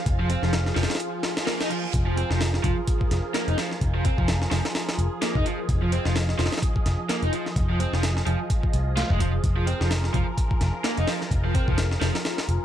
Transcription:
Already playing: F3 F4 G#4 F5
0.06 F1, kick, closed hi-hat
0.20 F3
0.29 C4, closed hi-hat
0.43 F1 F3, snare
0.53 snare, closed hi-hat
0.66 snare
0.76 F1 F3, snare, open hi-hat
0.83 snare, open hi-hat
0.90 snare, open hi-hat
0.95 snare, open hi-hat
1.00 closed hi-hat, reverse cymbal
1.23 snare, open hi-hat
1.37 snare, open hi-hat
1.47 A#3, snare, open hi-hat
1.60 D#4, snare, open hi-hat
1.70 F3, closed hi-hat
1.93 F1 A#4, kick, closed hi-hat
2.07 F3
2.17 C4, closed hi-hat
2.31 F1 F3, snare
2.41 snare, open hi-hat
2.54 snare
2.64 F1 F3, kick, closed hi-hat
2.87 kick, closed hi-hat
3.01 kick
3.11 F1, snare, closed hi-hat
3.34 A#3, snare, closed hi-hat
3.48 F1 D#4, closed hi-hat
3.58 F3, snare, open hi-hat
3.71 snare
3.81 F1, kick, closed hi-hat
3.95 F3
4.04 C4, kick, closed hi-hat
4.18 F1 F3, kick
4.28 snare, closed hi-hat
4.42 snare
4.51 F1 F3, snare, open hi-hat
4.65 snare, open hi-hat
4.75 snare, open hi-hat
4.89 snare, open hi-hat
4.98 F1, closed hi-hat
5.22 A#3, snare, closed hi-hat
5.35 F1 D#4, kick
5.46 F3, closed hi-hat
5.69 F1 D#5, kick, closed hi-hat
5.82 F3
5.92 C4, closed hi-hat
6.05 F1 F3, snare
6.16 snare, open hi-hat
6.29 snare
6.39 F1 F3, snare, open hi-hat
6.46 snare, open hi-hat
6.52 snare, open hi-hat
6.58 snare, open hi-hat
6.62 kick, closed hi-hat
6.76 kick
6.86 F1, snare, closed hi-hat
7.09 A#3, snare, closed hi-hat
7.22 F1 D#4, closed hi-hat
7.33 F3, closed hi-hat
7.46 snare
7.56 F1, kick, closed hi-hat
7.70 F3
7.80 C4, closed hi-hat
7.93 F1 F3, snare
8.03 snare, closed hi-hat
8.17 snare
8.26 F1 F3, closed hi-hat
8.50 kick, closed hi-hat
8.63 kick
8.73 C2, closed hi-hat
8.97 F4, snare, closed hi-hat
9.10 F1 G#3, kick
9.20 F3, kick, closed hi-hat
9.44 F1 A#4, kick, closed hi-hat
9.57 F3
9.67 C4, closed hi-hat
9.81 F1 F3, snare
9.91 snare, open hi-hat
10.04 snare
10.14 F1 F3, kick, closed hi-hat
10.38 kick, closed hi-hat
10.51 kick
10.61 F1, snare, closed hi-hat
10.84 A#3, snare, closed hi-hat
10.97 F1 D#4, closed hi-hat
11.08 F3, snare, open hi-hat
11.21 snare
11.31 F1, kick, closed hi-hat
11.45 F3
11.55 C4, kick, closed hi-hat
11.68 F1 F3, kick
11.78 snare, closed hi-hat
11.91 snare
12.01 F1 F3, snare, open hi-hat
12.15 snare, open hi-hat
12.25 snare, open hi-hat
12.38 snare, open hi-hat
12.49 F1, closed hi-hat

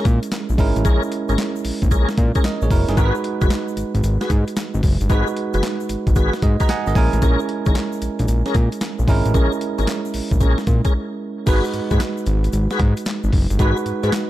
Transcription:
Already playing: G#3 C#4 E4 A#4
0.05 A#2, kick, closed hi-hat, shaker
0.23 closed hi-hat, shaker
0.32 snare, clap, closed hi-hat, shaker
0.49 A#1, shaker
0.58 G#1 G#3 C#4 E4 A#4, kick, open hi-hat, shaker
0.76 A1, closed hi-hat, shaker
0.85 A#1 C#4 G#4 A#4, kick, closed hi-hat, shaker
1.03 shaker
1.12 closed hi-hat, shaker
1.29 G#1 C#4 G#4 A#4, closed hi-hat, shaker
1.38 snare, clap, closed hi-hat, shaker
1.56 shaker
1.65 A#1, open hi-hat, shaker
1.82 A#1, kick, closed hi-hat, shaker
1.91 A#1 C#4 G#4 A#4, kick, closed hi-hat, shaker
2.09 snare, shaker
2.17 A#2, kick, closed hi-hat, shaker
2.35 C#4 G#4 A#4, kick, closed hi-hat, shaker
2.44 A#4 D#5, snare, clap, closed hi-hat, shaker
2.62 A#1 G#4 C#5, shaker
2.71 F#1 E4 A#4, kick, open hi-hat, shaker
2.88 G1 D#4 G#4, snare, closed hi-hat, shaker
2.97 G#1 G#3 D#4 F#4 G#4 A#4 B4, kick, closed hi-hat, shaker
3.06 B4
3.15 shaker
3.24 closed hi-hat
3.41 F#1 F#4 G#4 B4, kick, closed hi-hat, shaker
3.50 snare, clap, closed hi-hat, shaker
3.68 shaker
3.77 G#1, closed hi-hat, shaker
3.95 G#1, closed hi-hat, shaker
4.03 G#1, closed hi-hat, shaker
4.21 F#4 G#4 B4, snare, shaker
4.30 G#2, kick, closed hi-hat, shaker
4.48 closed hi-hat, shaker
4.56 snare, clap, closed hi-hat, shaker
4.74 G#1, shaker
4.83 F#1, kick, open hi-hat, shaker
5.00 G1, closed hi-hat, shaker
5.09 G#1 G#3 D#4 F#4 G#4 B4, kick, closed hi-hat, shaker
5.27 shaker
5.37 closed hi-hat
5.53 F#1 F#4 G#4 B4, closed hi-hat, shaker
5.63 snare, clap, closed hi-hat, shaker
5.80 shaker
5.89 G#1, closed hi-hat, shaker
6.07 G#1, kick, closed hi-hat, shaker
6.15 G#1 F#4 G#4 B4, kick, closed hi-hat, shaker
6.33 snare, shaker
6.42 G#2 D#5, kick, closed hi-hat, shaker
6.60 F#4 G#4 B4 D#5 A#5, kick, closed hi-hat, shaker
6.69 D#5 F#5 G#5, snare, clap, closed hi-hat, shaker
6.86 G#1 A#4 D#5, shaker
6.95 A#1 G#3 C#4 E4 A#4 G#5, kick, open hi-hat, shaker
7.13 A1, closed hi-hat, shaker
7.22 A#1 C#4 G#4 A#4, kick, closed hi-hat, shaker
7.39 shaker
7.49 closed hi-hat
7.66 G#1 C#4 G#4 A#4, kick, closed hi-hat, shaker
7.75 snare, clap, closed hi-hat, shaker
7.92 shaker
8.02 A#1, closed hi-hat, shaker
8.19 A#1, closed hi-hat, shaker
8.28 A#1, closed hi-hat, shaker
8.46 C#4 G#4 A#4, snare, shaker
8.54 A#2, kick, closed hi-hat, shaker
8.72 closed hi-hat, shaker
8.81 snare, clap, closed hi-hat, shaker
8.99 A#1, shaker
9.07 G#1 G#3 C#4 E4 A#4, kick, open hi-hat, shaker
9.25 A1, closed hi-hat, shaker
9.34 A#1 C#4 G#4 A#4, kick, closed hi-hat, shaker
9.52 shaker
9.61 closed hi-hat, shaker
9.78 G#1 C#4 G#4 A#4, closed hi-hat, shaker
9.87 snare, clap, closed hi-hat, shaker
10.05 shaker
10.14 A#1, open hi-hat, shaker
10.31 A#1, kick, closed hi-hat, shaker
10.40 A#1 C#4 G#4 A#4, kick, closed hi-hat, shaker
10.58 snare, shaker
10.67 A#2, kick, closed hi-hat, shaker
10.85 C#4 G#4 A#4, kick, closed hi-hat, shaker
11.46 G#1 G#3 D#4 F#4 G#4 B4, kick, closed hi-hat, crash, shaker
11.64 shaker
11.73 G#2, closed hi-hat, shaker
11.90 G#2 F#4 G#4 B4, kick, closed hi-hat, shaker
12.00 snare, clap, closed hi-hat, shaker
12.17 shaker
12.26 G#1, closed hi-hat, shaker
12.44 closed hi-hat, shaker
12.53 G#1, closed hi-hat, shaker
12.70 F#4 G#4 B4, snare, shaker
12.79 G#2, kick, closed hi-hat
12.97 closed hi-hat, shaker
13.06 snare, clap, closed hi-hat, shaker
13.23 G#1, shaker
13.33 F#1, kick, open hi-hat
13.50 G1, closed hi-hat, shaker
13.59 G#1 G#3 D#4 F#4 G#4 B4, kick, closed hi-hat, shaker
13.77 shaker
13.86 G#2, closed hi-hat, shaker
14.03 G#2 F#4 G#4 B4, closed hi-hat, shaker
14.12 snare, clap, closed hi-hat, shaker

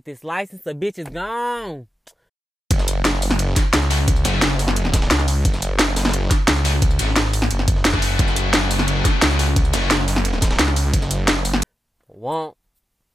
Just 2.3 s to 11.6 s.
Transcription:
2.71 F#1, kick, closed hi-hat, ride
2.79 snare, tambourine
2.88 closed hi-hat, ride, tambourine
3.05 snare, closed hi-hat, ride
3.14 snare
3.22 open hi-hat, ride, tambourine
3.31 snare
3.39 closed hi-hat, ride
3.56 kick, snare, closed hi-hat, ride, tambourine
3.73 C#2, snare, closed hi-hat, ride
3.82 snare, tambourine
3.90 A3 C#4 F#4, snare, open hi-hat, ride, tambourine
4.08 kick, closed hi-hat, ride
4.16 tambourine
4.25 F#1 A3 C#4 F#4, closed hi-hat, open hi-hat, tambourine
4.33 A3 C#4 F#4, snare
4.42 snare, closed hi-hat, ride
4.51 snare
4.59 snare, open hi-hat, ride, tambourine
4.68 snare
4.76 closed hi-hat, ride
4.85 snare
4.93 kick, snare, closed hi-hat, ride, tambourine
5.02 snare, ride
5.11 C#2, snare, closed hi-hat, ride
5.19 snare, tambourine
5.28 open hi-hat, ride, tambourine
5.45 F#1, kick, closed hi-hat, ride
5.54 snare, tambourine
5.62 closed hi-hat, ride, tambourine
5.79 snare, closed hi-hat, ride
5.88 snare
5.96 snare, open hi-hat, ride, tambourine
6.05 snare, ride
6.09 snare, ride
6.13 closed hi-hat, ride
6.31 kick, snare, closed hi-hat, ride, tambourine
6.48 C#2, snare, closed hi-hat, ride
6.56 snare, tambourine
6.65 A3 C#4 F#4, snare, open hi-hat, ride, tambourine
6.82 kick, closed hi-hat, ride
6.91 tambourine
6.99 G#1 A3 C#4 F#4, closed hi-hat, open hi-hat, tambourine
7.08 snare
7.16 snare, closed hi-hat, ride
7.25 snare
7.33 open hi-hat, ride, tambourine
7.42 snare
7.51 F#1, closed hi-hat, ride
7.59 snare
7.68 kick, closed hi-hat, ride, tambourine
7.76 snare
7.85 snare, closed hi-hat, ride
7.93 A3 C#4 F#4, kick, snare, tambourine
8.02 open hi-hat, ride, tambourine
8.19 F#1, kick, closed hi-hat, ride
8.28 snare, tambourine
8.36 closed hi-hat, ride, tambourine
8.54 snare, closed hi-hat, ride
8.62 snare
8.71 open hi-hat, ride, tambourine
8.79 snare
8.88 closed hi-hat, ride
9.05 kick, snare, closed hi-hat, ride, tambourine
9.22 C#2, snare, closed hi-hat, ride
9.31 snare, tambourine
9.39 A3 C#4 F#4, snare, open hi-hat, ride, tambourine
9.56 kick, closed hi-hat, ride
9.65 tambourine
9.73 F#1 A3 C#4 F#4, closed hi-hat, open hi-hat, tambourine
9.82 A3 C#4 F#4, snare
9.91 snare, closed hi-hat, ride
9.99 snare
10.08 snare, open hi-hat, ride, tambourine
10.16 snare
10.25 closed hi-hat, ride
10.33 snare
10.42 kick, snare, closed hi-hat, ride, tambourine
10.51 snare, ride
10.59 C#2, snare, closed hi-hat, ride
10.68 snare, tambourine
10.76 open hi-hat, ride, tambourine
10.93 F#1, kick, closed hi-hat, ride
11.02 snare, tambourine
11.11 closed hi-hat, ride, tambourine
11.28 snare, closed hi-hat, ride
11.36 snare
11.45 open hi-hat, ride, tambourine
11.54 snare

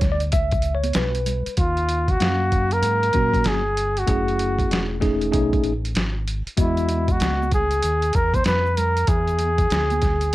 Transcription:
Already playing: D2
0.01 kick, snare, closed hi-hat, low conga, shaker
0.12 D5
0.20 closed hi-hat, shaker
0.32 C#2 E5, kick, closed hi-hat, shaker
0.51 kick, closed hi-hat, shaker
0.62 closed hi-hat, shaker
0.75 C#5
0.84 closed hi-hat, high conga, shaker
0.93 B1 B4, snare, closed hi-hat, low conga, shaker
1.14 closed hi-hat, shaker
1.26 closed hi-hat, low conga, shaker
1.46 muted fingered electric bass stroke, closed hi-hat, shaker
1.57 D#2 F4, kick, closed hi-hat
1.77 closed hi-hat
1.89 closed hi-hat
2.08 F#4, kick, closed hi-hat
2.20 F#2 F#3 A#3 C#4 F5, snare, closed hi-hat
2.52 kick, closed hi-hat
2.71 A#4, closed hi-hat
2.82 G#2, closed hi-hat
3.03 closed hi-hat
3.13 A#2 F#3 A#3 C#4 F#4, kick, closed hi-hat
3.34 kick, closed hi-hat
3.44 G1 G#4, snare, closed hi-hat
3.77 closed hi-hat
3.97 F#4, closed hi-hat
4.07 F#1 A3 C#4 E4 G#4, kick, closed hi-hat
4.28 closed hi-hat
4.39 closed hi-hat
4.59 kick, closed hi-hat
4.71 E1, snare, closed hi-hat
5.00 A3 C#4 D#4 G#4, kick, snare, closed hi-hat
5.21 closed hi-hat
5.31 B1 A3 C#4 D#4 G#4, kick, closed hi-hat
5.53 kick, closed hi-hat
5.64 A1, closed hi-hat
5.85 closed hi-hat
5.95 G#1, snare, closed hi-hat
6.28 closed hi-hat
6.46 muted fingered electric bass stroke, closed hi-hat
6.57 E2 G#3 B3 E4 F#4 D#5, kick, closed hi-hat, shaker
6.77 closed hi-hat, shaker
6.89 closed hi-hat, high conga, shaker
7.08 F#4, kick, closed hi-hat, shaker
7.20 C#2, snare, closed hi-hat, high conga, shaker
7.42 high conga, shaker
7.51 G#4, kick, closed hi-hat, low conga, shaker
7.71 closed hi-hat, shaker
7.83 D#2, closed hi-hat, shaker
8.02 closed hi-hat, shaker
8.13 E2 A#4, kick, closed hi-hat, shaker
8.34 C5, kick, closed hi-hat, high conga, shaker
8.44 F2 B4, snare, closed hi-hat, low conga, shaker
8.66 shaker
8.77 A#4, closed hi-hat, low conga, shaker
8.97 closed hi-hat, shaker
9.07 E2 G#4, kick, closed hi-hat, shaker
9.27 closed hi-hat, shaker
9.39 closed hi-hat, high conga, shaker
9.58 kick, closed hi-hat, shaker
9.70 D2, snare, closed hi-hat, high conga, shaker
9.90 closed hi-hat, high conga, shaker
10.02 kick, snare, closed hi-hat, low conga, shaker
10.21 closed hi-hat, shaker

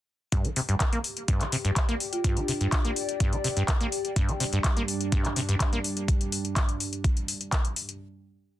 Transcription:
0.32 G2 G4, kick, closed hi-hat
0.45 G3, closed hi-hat
0.56 C3, open hi-hat
0.69 G2, closed hi-hat
0.80 kick, clap, closed hi-hat
0.93 A#3, closed hi-hat
1.00 G5
1.04 open hi-hat
1.10 D5
1.17 closed hi-hat
1.28 G2, kick, closed hi-hat
1.41 G3, clap, closed hi-hat
1.52 C3, open hi-hat
1.65 G2, closed hi-hat
1.76 kick, clap, closed hi-hat
1.89 A#3, closed hi-hat
2.00 open hi-hat
2.13 F4, closed hi-hat
2.24 G2 F4, kick, closed hi-hat
2.37 G3 D4, closed hi-hat
2.48 C3 D4, open hi-hat
2.61 G2, closed hi-hat
2.72 kick, clap, closed hi-hat
2.85 A#3, closed hi-hat
2.96 open hi-hat
3.09 closed hi-hat
3.20 G2, kick, closed hi-hat
3.33 G3, closed hi-hat
3.44 C3, open hi-hat
3.57 G2, closed hi-hat
3.68 kick, clap, closed hi-hat
3.81 A#3, closed hi-hat
3.92 open hi-hat
4.05 closed hi-hat
4.16 G2 G3 D4, kick, closed hi-hat
4.29 G3, closed hi-hat
4.40 C3, open hi-hat
4.53 G2, closed hi-hat
4.64 kick, clap, closed hi-hat
4.77 A#3, closed hi-hat
4.88 open hi-hat
5.01 closed hi-hat
5.12 G2, kick, closed hi-hat
5.25 G3, clap, closed hi-hat
5.36 C3, open hi-hat
5.49 G2, closed hi-hat
5.60 kick, clap, closed hi-hat
5.73 A#3, closed hi-hat
5.84 open hi-hat
5.97 closed hi-hat
6.08 kick, closed hi-hat
6.21 closed hi-hat
6.32 open hi-hat
6.45 closed hi-hat
6.56 kick, clap, closed hi-hat
6.69 closed hi-hat
6.80 open hi-hat
6.93 closed hi-hat
7.04 kick, closed hi-hat
7.17 closed hi-hat
7.28 open hi-hat
7.41 closed hi-hat
7.52 kick, clap, closed hi-hat
7.65 closed hi-hat
7.76 open hi-hat
7.89 closed hi-hat

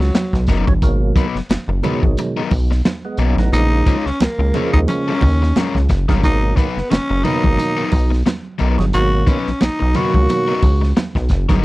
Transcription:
Already playing: C#2 F#3
0.00 muted overdriven electric guitar stroke, snare
0.15 muted overdriven electric guitar stroke, snare, closed hi-hat, high conga
0.33 B1, kick, snare
0.46 F#1 F#3 B3 D#4 A#4, kick, snare, closed hi-hat
0.67 G1 F#3 C#4, muted overdriven electric guitar stroke, kick, high conga
0.81 G#1 B2 D#3 F#3 A#3, kick, closed hi-hat
1.16 F#3 B3 D#4 B4, kick, closed hi-hat
1.35 F#1, snare
1.49 F#1, muted overdriven electric guitar stroke, snare, closed hi-hat, high conga
1.68 F#1, muted overdriven electric guitar stroke
1.82 B2 D#3 F#3 G#3 B3 D#4 B4, closed hi-hat, muted conga, low conga
2.03 G#1, muted overdriven electric guitar stroke, kick
2.17 muted overdriven electric guitar stroke, closed hi-hat, muted conga
2.37 F#3 B3 D#4 A#4
2.51 B1, muted overdriven electric guitar stroke, kick, open hi-hat, muted conga
2.71 muted overdriven electric guitar stroke, snare
2.85 muted overdriven electric guitar stroke, snare, closed hi-hat, high conga
3.05 G#3 B3
3.17 B1 F#3 A#3 B3 C#4 D#4 A#4, closed hi-hat
3.37 A1 B3 D#4, muted overdriven electric guitar stroke, snare, high conga
3.52 A#1 C#3 F3 G#3 A#3 D#4, closed hi-hat
3.86 G#3 C#4 F4 C#5, kick, closed hi-hat, muted conga
4.06 C#2 C#4, snare
4.20 C#2 A#3, muted overdriven electric guitar stroke, snare, closed hi-hat, high conga
4.39 C#2, muted overdriven electric guitar stroke
4.54 C#3 F3 G#3 A#3 C#4 F4 C#5, closed hi-hat, muted conga, low conga
4.73 D#2 D#4, muted overdriven electric guitar stroke, kick
4.88 C#4, muted overdriven electric guitar stroke, closed hi-hat, muted conga
5.08 G#3 C#4 F4 A#4
5.21 D#2, muted overdriven electric guitar stroke, kick, open hi-hat, muted conga, low conga
5.42 muted overdriven electric guitar stroke, snare
5.56 G#3 C#4 F4 A#4, snare, closed hi-hat, high conga
5.75 C#2, kick, snare
5.89 F#1, muted overdriven electric guitar stroke, kick, snare, closed hi-hat
6.08 G1 G#3 A#3 C#4 F4 A#4, kick, snare, high conga
6.23 G#1 B2 D#3 F#3 A#3 D#4, kick, closed hi-hat
6.56 F#3 B3 D#4 B4, kick, closed hi-hat
6.77 F#1, snare
6.90 F#1 C#4, muted overdriven electric guitar stroke, snare, closed hi-hat, high conga
7.10 F#1, muted overdriven electric guitar stroke
7.24 B2 D#3 F#3 A#3 B3 D#4 B4, closed hi-hat, muted conga, low conga
7.43 G#1, muted overdriven electric guitar stroke, kick
7.57 muted overdriven electric guitar stroke, closed hi-hat, muted conga
7.77 F#3 B3 D#4 A#4
7.92 B1, muted overdriven electric guitar stroke, kick, open hi-hat, muted conga
8.11 muted overdriven electric guitar stroke, snare
8.26 muted overdriven electric guitar stroke, snare, closed hi-hat, high conga
8.59 B1 F#3 B3 D#4 A#4, closed hi-hat
8.78 G1 F#3 G#3, muted overdriven electric guitar stroke, snare, high conga
8.93 G#1 B2 D#3 F#3 A#3 F#4, closed hi-hat
9.27 F#3 B3 C#4 D#4 B4, kick, closed hi-hat, muted conga
9.47 B1, snare
9.61 B1 D#4, muted overdriven electric guitar stroke, snare, closed hi-hat, high conga
9.80 B1, muted overdriven electric guitar stroke
9.94 B2 D#3 F#3 A#3 B3 D#4 F#4 B4, closed hi-hat, muted conga, low conga
10.14 C#2, muted overdriven electric guitar stroke, kick
10.29 muted overdriven electric guitar stroke, closed hi-hat, muted conga
10.48 F#3 B3 D#4 A#4
10.62 C#2, muted overdriven electric guitar stroke, kick, open hi-hat, muted conga, low conga
10.81 muted overdriven electric guitar stroke, snare
10.97 muted overdriven electric guitar stroke, snare, closed hi-hat, high conga
11.15 B1, muted overdriven electric guitar stroke, kick, snare
11.29 F#1, kick, snare, closed hi-hat
11.49 G1 F#3 G#3 B3 D#4 A#4, kick, snare, high conga

